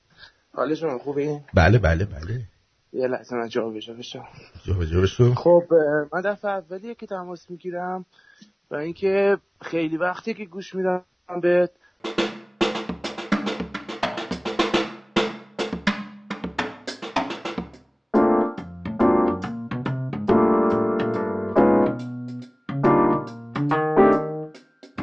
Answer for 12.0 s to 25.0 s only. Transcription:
12.04 snare
12.18 snare
12.61 snare
12.75 snare
12.89 kick
13.04 snare, hi-hat pedal
13.18 snare
13.32 high tom
13.46 snare
13.60 kick
13.74 high tom
13.88 snare
14.03 floor tom
14.17 snare
14.31 kick, hi-hat pedal
14.45 snare
14.59 snare
14.74 snare
15.16 snare
15.59 snare, hi-hat pedal
15.73 kick
15.87 high tom
16.30 high tom
16.44 kick
16.58 floor tom
16.87 hi-hat pedal
17.02 snare
17.16 floor tom
17.30 snare
17.45 snare
17.58 kick
17.73 closed hi-hat
18.14 A3 A#3 C4 D4 F4, closed hi-hat
18.57 F2, closed hi-hat
18.85 A2
18.99 G#2 F#3 A#3 C4 D4 F4, closed hi-hat
19.28 F#2
19.42 A#2, closed hi-hat
19.71 B2
19.85 C3, closed hi-hat
20.13 G#2
20.27 A#2 G3 A3 A#3 D4 F4, closed hi-hat
20.70 A2, closed hi-hat
20.99 A#2, closed hi-hat
21.13 G2, closed hi-hat
21.56 A#2 G#3 B3 C#4 D#4 F4, closed hi-hat
21.86 B2
21.99 closed hi-hat
22.28 closed hi-hat
22.42 closed hi-hat
22.69 C#3
22.83 D3 G3 A#3 D4 D#4 F4, closed hi-hat
23.13 A#2
23.27 closed hi-hat
23.55 D3, closed hi-hat
23.69 D#3, closed hi-hat
23.96 A3 C4 D4 D#4 G4
24.12 closed hi-hat
24.54 closed hi-hat
24.83 closed hi-hat
24.97 D#3, closed hi-hat

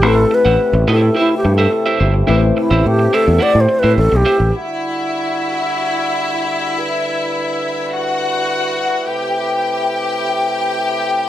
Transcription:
0.02 A1 C3 A3 C4 E4 G4 B4 C5 E5
0.07 A4
0.16 muted clean electric guitar stroke
0.31 B4, muted clean electric guitar stroke
0.45 A1 E4 G4 C5 F#5
0.73 A1, muted clean electric guitar stroke
0.88 A2 E4 G4 A4 C5 E5
1.02 muted clean electric guitar stroke
1.15 E4 G4 C5 E5
1.19 E4
1.31 muted clean electric guitar stroke
1.37 G4
1.45 G2, muted clean electric guitar stroke
1.56 E4 G4 A4 C5 E5
1.72 muted clean electric guitar stroke
1.86 E4 G4 C5 E5
1.99 G1 E4 G4 C5 E5
2.14 muted clean electric guitar stroke
2.27 A1 A3 C4 E4 G4 B4 C5 E5
2.36 C5
2.42 muted clean electric guitar stroke
2.57 E4, muted clean electric guitar stroke
2.71 A1 E4 G4 C5 E5
2.86 A2 G4
2.99 muted clean electric guitar stroke
3.13 E4 G4 A4 C5 E5
3.27 E2, muted clean electric guitar stroke
3.39 E4 G4 C5 D5 F#5
3.53 A2, muted clean electric guitar stroke
3.60 C5
3.69 muted clean electric guitar stroke
3.79 B4 E5
3.83 A2 E4 G4 C5
3.98 A1 A4
4.12 B1, muted clean electric guitar stroke
4.16 G4
4.25 E4 G4 C5 E5
4.38 A1, muted clean electric guitar stroke
4.53 D3 G3 E4 F#4 E5
6.80 B4
7.92 F#4 F#5
9.05 C3 A3 G4 G5

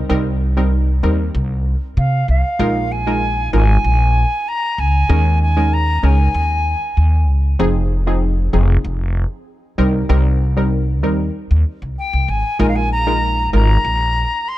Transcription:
0.09 C2 G3 C4 D#4 A#4
0.57 G3 C4 D#4 A#4
1.03 D#2 G3 C4 D#4 A#4
1.35 C2
1.97 C3 F5
2.28 C2 F5
2.59 A#1 G#3 D#4 F4 A#4
2.92 G#5
3.07 G#3 D#4 F4 A#4
3.53 G#1 G#3 D#4 F4 A#4 G#5
3.84 A#1
4.48 A#5
4.78 C#2 G#5
5.09 D#2 G#3 C#4 D#4 A#4
5.42 G#5
5.57 G#3 C#4 D#4 A#4
5.73 A#5
6.03 C#2 G#3 C#4 D#4 A#4 G#5
6.34 D#2
6.97 D#2
7.28 C#2
7.59 F1 F3 C4 D#4 G#4
8.07 F3 C4 D#4 G#4
8.53 F1 F3 C4 D#4 G#4
8.84 F1
9.78 C2 G3 C4 D#4 A#4
10.09 C2 G3 C4 D#4 A#4
10.57 G3 C4 D#4 A#4
11.03 D#2 G3 C4 D#4 A#4
11.51 D#2
11.82 C2
11.98 G5
12.13 C2
12.28 G#1 G#5
12.59 A#1 G#3 D#4 F4 A#4 G#5
12.68 F5
12.76 G#5
12.92 A#5
13.07 G#3 D#4 F4 A#4
13.53 G#1 G#3 D#4 F4 A#4 A#5
13.85 A#1
14.48 C6

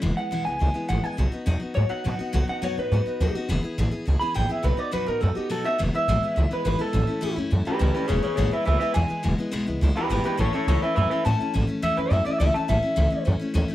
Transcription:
0.02 E1 E2 B2 E3 G#3 B3 E4
0.17 E3 G#3 B3 E4 F#5
0.31 B1 E2 B2 E3 G#3 B3 E4
0.45 C#2 E3 G#3 B3 E4 G#5
0.59 C#2 E3 G#3 B3 E4
0.74 E3 G#3 B3 E4, muted upright bass stroke
0.89 G#1 E2 B2 E3 G#3 B3 E4 F#5
1.03 E3 G#3 B3 E4 G#5
1.17 B1 B2 F#3 B3 D#4 F#4
1.32 B3 D#4 F#4, muted upright bass stroke
1.46 E2 B2 F#3 B3 D#4 F#4
1.60 B3 D#4 F#4, muted upright bass stroke
1.74 G#2 F#3 B3 D#4 F#4 C#5
1.89 B3 D#4 F#4 F#5, muted upright bass stroke
2.04 B2 F#3 B3 D#4 F#4
2.19 B3 D#4 F#4, muted upright bass stroke
2.33 B1 B2 F#3 B3 D#4 F#4
2.48 B3 D#4 F#4 F#5, muted upright bass stroke
2.62 F#2 B2 F#3 B3 D#4 F#4 C#5
2.77 A2 B3 D#4 F#4 B4
2.92 G#2 F#3 B3 D#4 F#4
3.06 B3 D#4 F#4, muted upright bass stroke
3.20 D#2 B2 F#3 B3 D#4 F#4
3.35 B3 D#4 F#4, muted upright bass stroke
3.48 E1 E2 B2 E3 B3 E4 G#4
3.62 E3 B3 E4 G#4, muted upright bass stroke
3.78 A1 E2 B2 E3 B3 E4 G#4
3.91 E3 B3 E4 G#4, muted upright bass stroke
4.06 C#2 E3 B3 E4 G#4
4.20 E3 B3 E4 G#4 B5
4.34 A1 E2 B2 E3 B3 E4 G#4 G5
4.49 E3 B3 E4 G#4 E5, muted upright bass stroke
4.63 B1 B2 F#3 B3 D#4 F#4 B4
4.77 B3 D#4 F#4 D5
4.91 F#2 B2 F#3 B3 D#4 F#4 B4
5.06 A2 B3 D#4 F#4 A#4
5.21 F#2 F#3 B3 D#4 F#4 A4
5.35 B3 D#4 F#4 G4, muted upright bass stroke
5.49 B2 F#3 B3 D#4 F#4 A4
5.64 B3 D#4 F#4 E5
5.78 E1 E2 B2 E3 G#3 B3 E4
5.94 E3 G#3 B3 E4 E5, muted upright bass stroke
6.08 A1 E2 B2 E3 G#3 B3 E4
6.22 E3 G#3 B3 E4, muted upright bass stroke
6.36 C#2 E3 G#3 B3 E4
6.51 E3 G#3 B3 E4 B4, muted upright bass stroke
6.65 G#1 E2 B2 E3 G#3 B3 E4 B4
6.79 E3 G#3 B3 E4 A4
6.93 A1 A2 E3 A3 C#4 E4
7.07 A3 C#4 E4, muted upright bass stroke
7.21 E2 A2 E3 A3 C#4 E4
7.36 F#2 A3 C#4 E4
7.51 F#2 E3 A3 C#4 E4
7.65 A3 C#4 E4 G4 B4, muted upright bass stroke
7.79 C#2 A2 E3 A3 C#4 E4 G4 B4
7.94 A3 C#4 E4 G4 B4, muted upright bass stroke
8.08 E1 E2 B2 E3 G#3 B3 E4 G#4 C#5
8.23 E3 G#3 B3 E4 G#4 C#5, muted upright bass stroke
8.36 A1 E2 B2 E3 G#3 B3 E4 G#4 C#5
8.51 E3 G#3 B3 E4 B4 E5, muted upright bass stroke
8.65 C#2 E3 G#3 B3 E4 B4 E5
8.79 E3 G#3 B3 E4 B4 E5, muted upright bass stroke
8.94 E2 B2 E3 G#3 B3 E4 G#5
9.08 E3 G#3 B3 E4, muted upright bass stroke
9.23 E1 E2 B2 E3 G#3 B3 E4
9.38 E3 G#3 B3 E4, muted upright bass stroke
9.51 B1 E2 B2 E3 G#3 B3 E4
9.66 C#2 E3 G#3 B3 E4
9.81 C#2 E3 G#3 B3 E4
9.96 E3 G#3 B3 E4 G4 B4, muted upright bass stroke
10.09 G#1 E2 B2 E3 G#3 B3 E4 G4 B4
10.24 E3 G#3 B3 E4 G4 B4, muted upright bass stroke
10.37 A1 A2 E3 A3 C#4 E4 A4 C#5
10.53 A3 C#4 E4 A4 C#5, muted upright bass stroke
10.67 C#2 A2 E3 A3 C#4 E4 A4 C#5
10.82 A3 C#4 E4 B4 E5, muted upright bass stroke
10.95 F#2 E3 A3 C#4 E4 B4 E5
11.10 A3 C#4 E4 B4 E5, muted upright bass stroke
11.25 A2 E3 A3 C#4 E4 A5
11.39 A3 C#4 E4, muted upright bass stroke
11.54 A1 A2 E3 A3 C#4 E4
11.67 A3 C#4 E4, muted upright bass stroke
11.82 E2 A2 E3 A3 C#4 E4 E5
11.97 F#2 A3 C#4 E4 B4
12.10 F#2 E3 A3 C#4 E4 E5
12.25 A3 C#4 E4 E5, muted upright bass stroke
12.40 C#2 A2 E3 A3 C#4 E4 E5
12.54 A3 C#4 E4 A5
12.68 A1 A2 E3 A3 C#4 E4 E5
12.82 A3 C#4 E4
12.96 C#2 A2 E3 A3 C#4 E4
13.10 A3 C#4 E4, muted upright bass stroke
13.25 F#2 E3 A3 C#4 E4
13.39 A3 C#4 E4, muted upright bass stroke
13.54 D#2 A2 E3 A3 C#4 E4
13.68 A3 C#4 E4

